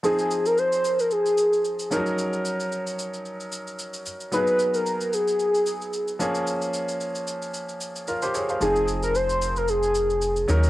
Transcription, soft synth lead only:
X:1
M:4/4
L:1/16
Q:"Swing 16ths" 1/4=112
K:Fphr
V:1 name="Soft synth lead"
A3 B c3 B A6 z2 | z16 | _c3 B3 A8 z2 | z16 |
A3 B c3 B A6 z2 |]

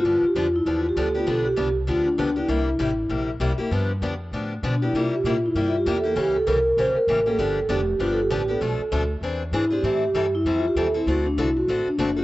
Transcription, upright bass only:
X:1
M:4/4
L:1/8
Q:"Swing" 1/4=196
K:Gmix
V:1 name="Upright bass" clef=bass
G,, z F,,2 E,,2 D,,2 | B,,,2 C,,2 D,,2 ^C,,2 | C,,2 A,,,2 _B,,,2 C,, z | G,,2 F,,2 A,,2 B,,2 |
C,2 _B,,2 G,,2 E,,2 | ^C,,2 =C,,2 ^A,,, z =A,,,2 | G,,,2 F,,,2 G,,,2 A,,,2 | B,,, z D,,2 E,,2 ^G,,2 |
A,,2 G,,2 F,,2 _E,,2 | D,,2 C,,2 A,,, z ^F,,,2 |]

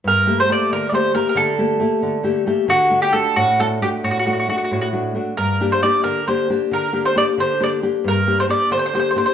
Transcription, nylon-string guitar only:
X:1
M:6/8
L:1/8
Q:3/8=90
K:Gm
V:1 name="Nylon-string guitar"
G,, [A,B,G] [A,B,G] D, [A,B,G] [A,B,G] | D, [A,B,G] [A,B,G] D, [A,B,G] [A,B,G] | D, [A,D^F] [A,DF] A,, [A,DF] [A,DF] | A,, [A,D^F] [A,DF] A,, [A,DF] [A,DF] |
G,, [B,DG] [B,DG] D, [B,DG] [B,DG] | D, [B,DG] [B,DG] D, [B,DG] [B,DG] | G,, [B,DG] [B,DG] D, [B,DG] [B,DG] |]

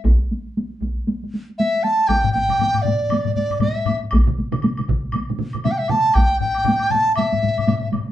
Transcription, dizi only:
X:1
M:4/4
L:1/16
Q:"Swing 16ths" 1/4=118
K:none
V:1 name="Dizi"
z12 e2 a2 | g2 g4 d4 d2 e3 z | z12 e/2 g/2 e a2 | g2 g4 a2 e6 z2 |]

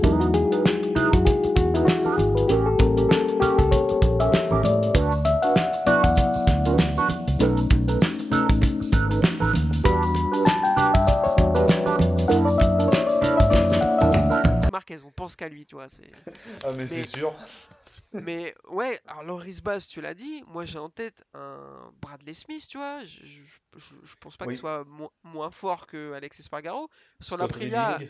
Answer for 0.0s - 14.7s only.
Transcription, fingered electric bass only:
X:1
M:4/4
L:1/16
Q:"Swing 16ths" 1/4=98
K:Emix
V:1 name="Fingered electric bass" clef=bass
E,,3 z4 F,, z2 E,,2 z2 G,,,2 | A,,,2 A,,,2 z3 C,, z2 _B,,,2 z A,,, A,,2 | D,,3 z4 E,, z2 D,,4 z C,, | B,,,2 B,,,2 z3 A,,, z2 G,,,2 z A,,, ^D,,2 |
E,,3 z4 =G,, z2 E,,2 z2 ^E,,2 | F,,2 F,,2 z3 G,, F,,2 z E,, D,, z ^A,,,2 |]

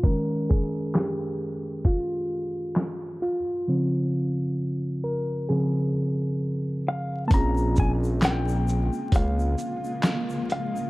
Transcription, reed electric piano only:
X:1
M:4/4
L:1/8
Q:"Swing 16ths" 1/4=66
K:Bbdor
V:1 name="Reed electric piano"
B A G2 F3 F- | F3 B A2 z2 | [B,CDFA]8 |]
V:2 name="Reed electric piano" clef=bass
[E,A,D] z6 z | [D,F,C] z3 [D,F,C] z3 | z8 |]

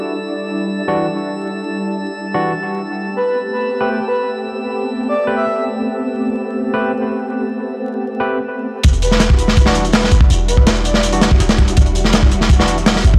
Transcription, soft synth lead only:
X:1
M:4/4
L:1/16
Q:1/4=164
K:Em
V:1 name="Soft synth lead"
z16 | z16 | z2 B2 z2 B4 G G B2 z2 | z6 z d2 z e3 z3 |
z16 | z16 | z2 B2 z2 B4 z2 B2 z2 | z2 B2 z2 d4 z6 |
z16 |]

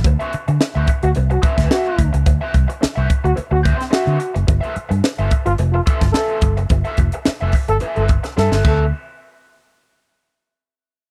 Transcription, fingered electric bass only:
X:1
M:4/4
L:1/16
Q:1/4=108
K:Dmix
V:1 name="Fingered electric bass" clef=bass
D,, z2 D, z D,, z D,, C,,2 z D,, z2 D,, ^C,, | D,, z C,, z2 C,, z D,, z D,,2 z2 D, z F,,, | G,,, z2 G,, z G,,, z G,,, =F,,,2 z G,,, z2 G,,, ^F,,, | G,,, z =F,,, z2 F,,, z G,,, z G,,,2 z G,, G,,, D,,2 |
z16 |]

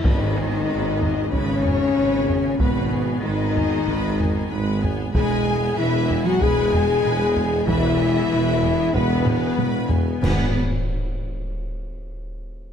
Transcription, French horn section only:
X:1
M:4/4
L:1/16
Q:1/4=94
K:G#m
V:1 name="French horn section"
D8 C8 | B,4 D8- D2 z2 | G4 E3 F G8 | E8 B,8 |
B,2 z12 z2 |]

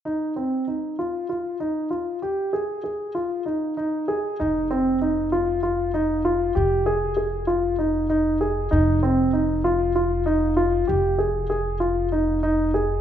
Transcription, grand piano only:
X:1
M:7/8
L:1/8
Q:1/4=97
K:Fm
V:1 name="Grand piano"
E C E F F E F | G A A F E E A | E C E F F E F | G A A F E E A |
E C E F F E F | G A A F E E A |]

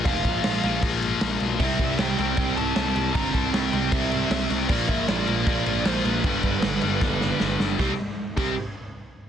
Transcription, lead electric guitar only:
X:1
M:4/4
L:1/8
Q:1/4=155
K:Cmix
V:1 name="Lead electric guitar"
f4 z4 | e2 g g2 a a2 | b a g2 e3 z | d e d2 d2 c =B- |
=B6- B z | G z2 G z4 |]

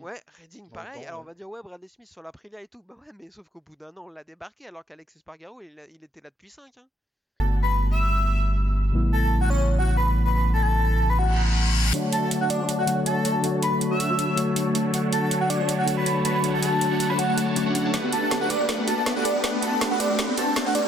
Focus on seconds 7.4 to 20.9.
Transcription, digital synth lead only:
X:1
M:4/4
L:1/16
Q:1/4=160
K:D
V:1 name="Digital synth lead"
z2 b z2 e' e'4 z6 | z2 a a z f c z2 f z b z2 b b | z a a4- a b f f z6 | z2 a a z f d z2 f z2 a3 z |
z2 b z2 e' e'4 z6 | z2 a a z f d z2 f z b z2 b b | z a a4- a b f f z6 | z2 a a z f d z3 a a z f d z |
z2 a a z f d z3 a a z f d z |]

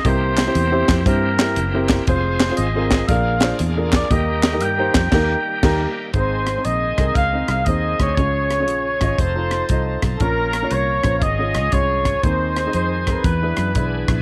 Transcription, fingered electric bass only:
X:1
M:4/4
L:1/8
Q:"Swing" 1/4=118
K:Ab
V:1 name="Fingered electric bass" clef=bass
C,,2 =E,, F,, G,,2 _G,,,2 | F,,,2 A,,,2 B,,,2 _F,,2 | E,,2 G,, F,, E,, z E,, z | A,,,2 B,,, C,, D,, C,, E,, =D,, |
D,,2 B,,, A,,, F,,,2 C,, _C,, | B,,,2 C,, B,,, A,,, D,, C,,2 | E,,2 F,,2 =E,, _G,, =B,,, _B,,, |]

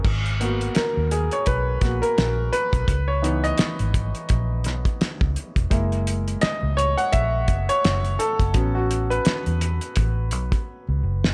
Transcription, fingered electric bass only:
X:1
M:4/4
L:1/16
Q:"Swing 16ths" 1/4=85
K:G#m
V:1 name="Fingered electric bass" clef=bass
G,,,4 z D,,2 z B,,,2 A,,, z A,,,2 z B,,, | C,,4 z G,,,2 z A,,,2 B,,, z2 C,, z E,,, | F,,,4 z C,,2 z A,,,2 F,,, z F,,,2 z F,,, | =A,,,4 z E,,2 z A,,,2 B,,, z2 C,, F,,,2 |]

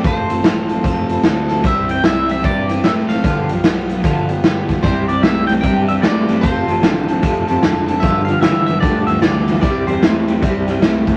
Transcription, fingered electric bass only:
X:1
M:4/4
L:1/8
Q:"Swing" 1/4=150
K:C
V:1 name="Fingered electric bass" clef=bass
F,,, A,,, A,,,2 F,,,2 D,,2 | C,,2 C,,2 G,,2 A,,2 | G,,, B,,, B,,,2 G,,,2 G,,,2 | C,,2 C,,2 G,,2 G,,2 |
F,,, A,,, A,,,2 F,,,2 F,,,2 | G,,,2 G,,,2 D,,2 D,,2 | C,, E,, E,,2 C,,2 C,,2 |]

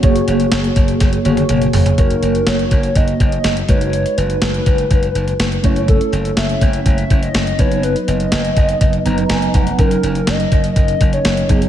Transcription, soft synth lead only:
X:1
M:4/4
L:1/16
Q:1/4=123
K:F#
V:1 name="Soft synth lead"
z16 | A4 c4 d4 d2 c2- | c2 B12 z2 | =A4 =e4 e3 d3 c2 |
B2 d12 z2 | A4 d4 d3 c3 d2 |]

